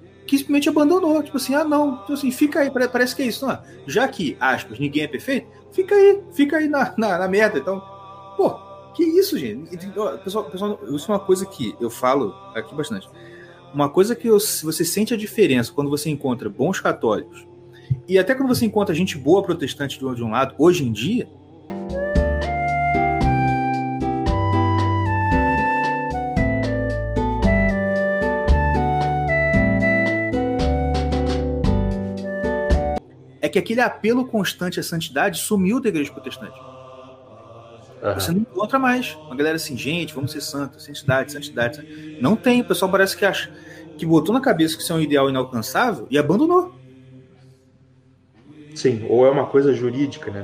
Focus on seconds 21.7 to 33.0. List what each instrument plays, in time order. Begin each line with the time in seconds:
Already playing: nylon-string guitar G3 B3 F4 A4
21.89 flute D5, kick, closed hi-hat
22.15 upright bass D2, nylon-string guitar D3 B3 F4 A4, kick, closed hi-hat
22.41 flute F5, cross-stick, closed hi-hat
22.68 closed hi-hat
22.94 nylon-string guitar B3 E4 G4, kick, closed hi-hat
23.21 upright bass C2, nylon-string guitar C3, flute G5, kick, cross-stick, closed hi-hat
23.47 closed hi-hat
23.73 closed hi-hat
24.00 nylon-string guitar B3 E4 G4, kick, closed hi-hat
24.26 nylon-string guitar G2, upright bass G2, flute B5, kick, cross-stick, closed hi-hat
24.52 nylon-string guitar B3 E4 G4, closed hi-hat
24.78 cross-stick, closed hi-hat
25.05 flute A5, kick, closed hi-hat
25.31 upright bass D2, nylon-string guitar D3 C4 F#4 B4, kick, closed hi-hat
25.57 nylon-string guitar C4 F#4 B4, closed hi-hat
25.83 cross-stick, closed hi-hat
26.10 flute F#5, kick, closed hi-hat
26.36 upright bass A1, nylon-string guitar A2 C4 F#4 B4, flute E5, kick, closed hi-hat
26.63 flute D5, cross-stick, closed hi-hat
26.89 closed hi-hat
27.16 nylon-string guitar B3 F#4 A4, kick, closed hi-hat
27.42 upright bass G1, nylon-string guitar G3, flute E5, kick, cross-stick, closed hi-hat
27.68 flute D5, closed hi-hat
27.95 closed hi-hat
28.21 nylon-string guitar B3 F#4 A4, kick, closed hi-hat
28.48 upright bass D2, nylon-string guitar D3, flute A5, kick, cross-stick, closed hi-hat
28.74 nylon-string guitar B3 F#4 A4, flute F#5, closed hi-hat
29.01 cross-stick, closed hi-hat
29.27 flute E5, kick, closed hi-hat
29.53 upright bass A1, nylon-string guitar A2 G3 C4 E4, kick, closed hi-hat
29.80 flute E5, closed hi-hat
30.06 cross-stick, closed hi-hat
30.32 nylon-string guitar C4 F#4 B4, flute F#5, kick, closed hi-hat
30.59 upright bass D2, nylon-string guitar D3, kick, snare
30.94 snare
31.11 nylon-string guitar C4 F#4 B4, snare
31.29 snare
31.64 upright bass G1, nylon-string guitar G3 B3 F#4 A4, kick, cross-stick, closed hi-hat
31.91 closed hi-hat
32.17 closed hi-hat
32.22 flute D5
32.43 nylon-string guitar B3 F#4 A4, kick, closed hi-hat
32.70 upright bass D2, nylon-string guitar D3, kick, cross-stick, closed hi-hat
32.74 flute F#5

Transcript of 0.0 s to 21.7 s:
que simplesmente abandonou. Tipo assim, ah, não, tipo assim, fica aí, parece que é isso. Não, já que, aspas, ninguém é perfeito, fica aí, fica aí na, na, na merda. Então, pô, que isso, gente? Pessoal, pessoal, isso é uma coisa que eu falo aqui bastante. Uma coisa que eu, você sente a diferença quando você encontra bons católicos e até quando você encontra gente boa protestante de um lado, hoje em dia,